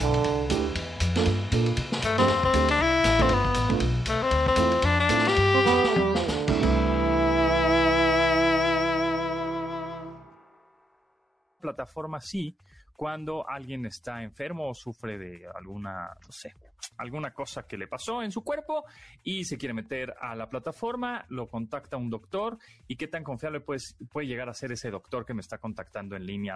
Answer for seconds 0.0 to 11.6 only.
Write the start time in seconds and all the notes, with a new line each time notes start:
0.00 B1 D3
0.14 ride
0.24 C2, ride
0.49 D2 A3 D4 E4 G4, hi-hat pedal, ride
0.75 E2, ride
1.00 F2, hi-hat pedal, ride
1.15 A#3 D4 F4 A4, snare, ride
1.25 G2, ride
1.52 A#2 A#3 D4 F4 A4, hi-hat pedal, ride
1.66 ride
1.77 C3, ride
1.92 snare
2.02 G2 A3, hi-hat pedal, ride
2.18 F2 A3 C4 D4 G4, snare, ride
2.28 F2, snare, ride
2.43 C4, kick
2.53 D2 A3 C4 D4 G4, hi-hat pedal, ride
2.68 D4, ride
2.79 C2 E4
3.04 A1, snare, hi-hat pedal, ride
3.19 A3 B3 C4 D4 F4, kick, ride
3.29 G1, ride
3.34 B3
3.45 kick
3.54 A1, hi-hat pedal, ride
3.69 A3 B3 D4 F4, kick, ride
3.80 B1, ride
4.05 C2 A3, hi-hat pedal, ride
4.21 C4, muted upright bass stroke
4.31 D2, ride
4.46 C4, kick
4.56 E2 A3 C4 E4 F4, hi-hat pedal, ride
4.71 ride
4.82 F2 D4, ride
5.00 D4
5.09 A2 A3 C4 E4 F4, hi-hat pedal, ride
5.18 snare
5.25 G4, snare, ride
5.36 G2, ride
5.54 C4
5.65 F2 B3, snare, hi-hat pedal
5.84 muted upright bass stroke, snare
5.89 A3
5.96 E2 G3, high tom
6.15 F3, snare
6.28 D2 D3, snare, hi-hat pedal
6.48 C3 G3 A3 D4 E4, kick, crash
6.60 C2 C3 E3 G3 A3 D4 E4, kick, crash
6.84 cymbal swell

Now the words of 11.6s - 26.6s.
plataforma así cuando alguien está enfermo o sufre de alguna, no sé, alguna cosa que le pasó en su cuerpo y se quiere meter a la plataforma, lo contacta un doctor y qué tan confiable pues, puede llegar a ser ese doctor que me está contactando en línea.